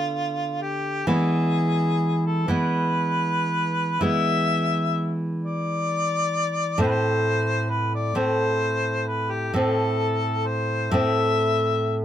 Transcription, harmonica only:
0.00 0.63 F4 medium
0.62 1.08 G4 medium
1.07 2.25 G#4 medium
2.26 2.50 A4 medium
2.48 4.04 B4 medium
4.03 5.16 E5 medium
5.44 6.78 D5 medium
6.80 6.87 C5 medium
6.86 6.92 B4 medium
6.91 7.71 C5 medium
7.69 7.93 B4 medium
7.95 8.17 D5 medium
8.16 9.08 C5 medium
9.07 9.32 B4 medium
9.31 9.55 G4 medium
9.54 10.48 A4 medium
10.47 10.94 C5 medium
10.92 12.03 E5 medium

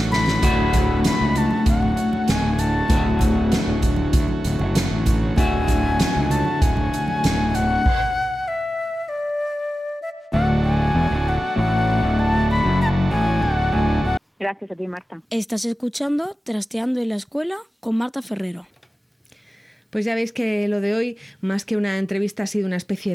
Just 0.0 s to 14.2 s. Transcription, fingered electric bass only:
0.00 0.36 A1 medium
0.43 1.08 D1 loud
1.21 1.47 C#2 medium
1.67 1.93 D1 medium
2.29 2.81 D1 medium
2.90 3.55 D1 medium
3.67 4.07 D1 medium
4.14 4.27 D2 medium
4.45 4.58 D1 medium
4.60 4.87 F#1 loud
4.91 5.30 A1 loud
5.38 6.03 D1 medium
6.16 6.42 C#2 loud
6.62 6.88 D1 medium
7.25 7.76 D1 medium
10.34 10.92 D1 medium
10.94 11.09 E1 medium
11.11 11.40 D1 medium
11.42 muted fingered electric bass stroke soft
11.57 12.01 A1 medium
12.03 12.61 D1 loud
12.65 13.09 F#1 medium
13.12 13.41 A1 medium
13.43 13.72 D1 medium
13.74 14.03 D1 medium
14.04 14.18 D1 medium

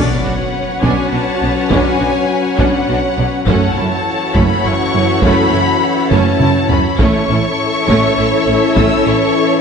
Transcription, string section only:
0.00 3.42 C#4 medium
0.00 3.42 F#4 medium
0.00 3.42 C#5 medium
0.00 3.42 F#5 medium
3.46 6.97 E4 medium
3.46 6.96 F#4 medium
3.46 6.96 C#5 medium
3.46 6.95 F#5 medium
6.98 9.61 E4 medium
6.98 9.61 A4 medium
6.98 9.61 C#5 medium
6.98 9.61 E5 medium

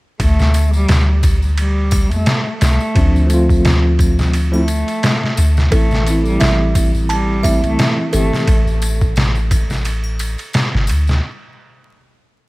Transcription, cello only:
0.21 0.69 A3 medium
0.75 1.05 G3 medium
1.59 2.06 G3 medium
2.13 2.58 A3 medium
2.62 3.25 A3 medium
4.54 5.60 A3 medium
5.74 6.21 A3 medium
6.27 6.57 G3 medium
7.11 7.58 G3 medium
7.65 8.09 A3 medium
8.14 8.48 A3 loud

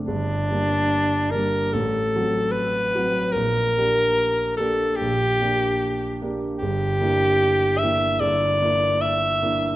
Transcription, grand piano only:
0.08 0.48 G1 medium
0.50 1.28 G3 soft
0.50 1.29 A#3 soft
0.50 1.29 D4 medium
1.34 1.70 G3 medium
1.34 1.70 A#3 soft
1.34 1.70 D4 medium
1.74 2.12 A1 medium
2.16 2.91 F#3 medium
2.16 2.91 C4 medium
2.16 2.91 F#4 medium
2.95 3.31 F#3 medium
2.95 3.31 C4 medium
2.95 3.31 F#4 medium
3.36 3.75 A#1 medium
3.77 4.54 A#3 medium
3.77 4.54 D4 medium
3.77 4.54 G4 medium
4.59 4.95 A#3 medium
4.59 4.95 D4 medium
4.59 4.95 G4 medium
5.01 5.39 A#1 medium
5.41 6.17 A#3 medium
5.41 6.17 D4 medium
5.41 6.17 G4 medium
6.22 6.56 A#3 medium
6.22 6.57 D4 medium
6.22 6.57 G4 medium
6.62 6.99 G1 medium
7.01 7.76 A#3 medium
7.01 7.76 D4 medium
7.01 7.76 E4 medium
7.83 8.17 A#3 medium
7.83 8.17 D4 medium
7.83 8.17 E4 medium
8.21 8.59 G1 medium
8.62 9.37 A#3 medium
8.62 9.37 D4 medium
8.62 9.38 E4 medium
9.42 9.75 A#3 medium
9.42 9.75 D4 medium
9.42 9.75 E4 medium

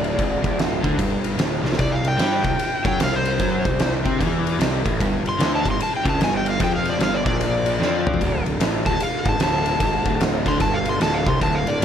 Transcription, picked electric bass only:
0.00 0.15 D1 medium
0.18 0.42 G#1 medium
0.44 0.82 D1 medium
0.83 0.98 D2 medium
0.99 1.37 G1 medium
1.38 1.63 D1 medium
1.63 1.78 C2 medium
1.79 2.03 C2 medium
2.04 2.18 C2 medium
2.18 2.43 G2 medium
2.44 2.57 C2 medium
2.58 muted picked electric bass stroke soft
2.85 2.99 F#2 medium
3.00 3.37 C2 medium
3.39 3.63 F#2 medium
3.65 4.03 C2 medium
4.05 4.19 C3 medium
4.20 4.57 E2 medium
4.59 4.83 C2 medium
4.86 4.99 A1 loud
5.01 5.23 G1 medium
5.24 5.38 G1 medium
5.40 5.64 D2 loud
5.65 5.79 G1 medium
5.80 muted picked electric bass stroke soft
6.05 6.19 C#2 medium
6.20 6.57 G1 medium
6.60 6.98 F2 medium
6.99 7.23 G1 medium
7.26 7.77 A#1 medium
7.79 8.17 F2 medium
8.20 8.44 D1 medium
8.45 8.58 D1 medium
8.59 8.83 A1 loud
8.86 8.98 D1 medium
8.99 muted picked electric bass stroke soft
9.25 9.38 G#1 medium
9.38 9.77 D1 medium
9.80 10.04 G#1 medium
10.06 10.44 D1 medium
10.46 10.60 D2 medium
10.60 10.98 G1 medium
11.00 11.25 D1 loud
11.26 11.41 C2 medium
11.41 11.65 D1 medium
11.67 11.81 D1 medium

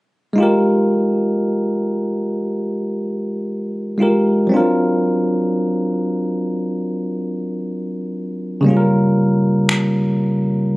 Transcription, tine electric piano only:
0.33 3.93 G#3 medium
0.33 3.95 D#4 medium
0.38 3.96 F4 medium
0.38 3.97 G4 medium
0.43 3.98 A#4 medium
3.98 4.50 G#3 medium
3.98 4.51 D#4 soft
3.98 4.51 F4 soft
3.98 4.52 G4 soft
4.03 4.53 A#4 medium
4.47 8.59 F#3 medium
4.47 8.60 C4 medium
4.52 8.61 D4 medium
4.52 8.62 F4 medium
4.57 8.64 A#4 medium
8.61 10.76 C#3 medium
8.61 10.76 G3 medium
8.61 10.76 A#3 medium
8.66 10.76 C#4 medium
8.66 10.76 F4 medium
8.66 8.74 G#4 medium
8.77 10.76 A#4 medium

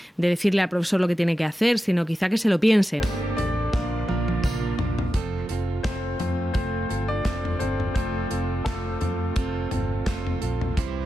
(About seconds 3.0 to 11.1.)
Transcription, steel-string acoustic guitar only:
3.03 3.38 G3 medium
3.03 3.38 A#3 medium
3.03 3.39 D4 loud
3.03 3.38 G4 loud
3.03 3.37 A4 medium
3.38 3.73 D4 soft
3.38 3.74 G4 medium
3.38 3.73 A4 medium
3.73 4.08 A#3 medium
3.73 4.09 D4 medium
3.73 4.08 F4 medium
3.73 4.07 A#4 medium
4.08 4.43 A#3 soft
4.08 4.44 D4 medium
4.08 4.44 F4 medium
4.08 4.44 A#4 medium
4.44 4.79 A#2 medium
4.44 4.79 F3 medium
4.44 4.79 A#3 medium
4.44 4.80 D4 medium
4.44 4.78 F4 loud
4.44 4.77 A#4 medium
4.78 5.14 A#3 soft
4.78 5.14 D4 medium
4.78 5.14 F4 medium
4.78 5.14 A#4 medium
5.14 5.49 F3 medium
5.14 5.49 A3 medium
5.14 5.50 C4 medium
5.14 5.49 F4 medium
5.14 5.48 A4 medium
5.49 5.84 C4 soft
5.49 5.85 F4 soft
5.49 5.84 A4 soft
5.84 6.20 A3 medium
5.84 6.20 C4 medium
5.84 6.19 F4 medium
5.84 6.18 A4 medium
6.19 6.54 C4 soft
6.19 6.54 F4 soft
6.19 6.55 A4 soft
6.54 6.90 F3 medium
6.54 6.90 A3 medium
6.54 6.90 C4 medium
6.54 6.90 F4 medium
6.54 6.88 A4 medium
6.89 7.25 C4 soft
6.89 7.26 F4 medium
6.89 7.25 A4 medium
7.25 7.60 A3 medium
7.25 7.61 C4 medium
7.25 7.60 F4 medium
7.25 7.58 A4 medium
7.60 7.95 C4 soft
7.60 7.95 F4 soft
7.60 7.95 A4 medium
7.95 8.30 F3 medium
7.95 8.31 A3 medium
7.95 8.31 C4 medium
7.95 8.31 F4 medium
7.95 8.29 A4 medium
8.30 8.65 C4 soft
8.30 8.66 F4 soft
8.30 8.66 A4 medium
8.65 9.01 A3 medium
8.65 9.01 C4 medium
8.65 9.01 F4 medium
8.65 8.99 A4 medium
9.00 9.36 C4 soft
9.00 9.36 F4 medium
9.00 9.36 A4 medium
9.36 9.71 F3 medium
9.36 9.72 A3 medium
9.36 9.72 C4 medium
9.36 9.71 F4 medium
9.36 9.70 A4 medium
9.71 10.06 C4 medium
9.71 10.07 F4 soft
9.71 10.07 A4 medium
10.06 10.42 A3 medium
10.06 10.42 C4 medium
10.06 10.42 F4 medium
10.06 10.40 A4 medium
10.41 10.77 C4 soft
10.41 10.78 F4 soft
10.41 10.77 A4 medium
10.77 11.05 C3 medium
10.77 11.05 E3 medium
10.77 11.05 G3 medium
10.77 11.05 C4 medium
10.77 11.05 E4 medium
10.77 11.05 C5 medium

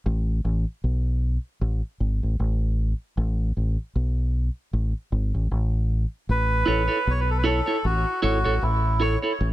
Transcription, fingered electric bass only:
0.06 0.40 A1 loud
0.45 0.64 A1 medium
0.84 1.37 B1 medium
1.61 1.81 A1 medium
2.00 2.20 G#1 medium
2.23 2.37 A1 medium
2.39 2.93 A1 medium
3.17 3.51 A1 loud
3.57 3.76 A1 medium
3.96 4.48 B1 medium
4.73 4.92 A1 medium
5.12 5.31 G#1 medium
5.35 5.49 A1 loud
5.51 6.04 A1 medium
6.29 6.63 A1 medium
6.68 6.87 A1 loud
7.07 7.60 B1 medium
7.85 8.04 A1 loud
8.24 8.43 G#1 medium
8.46 8.60 A1 medium
8.62 9.16 A1 medium
9.41 9.52 A1 loud

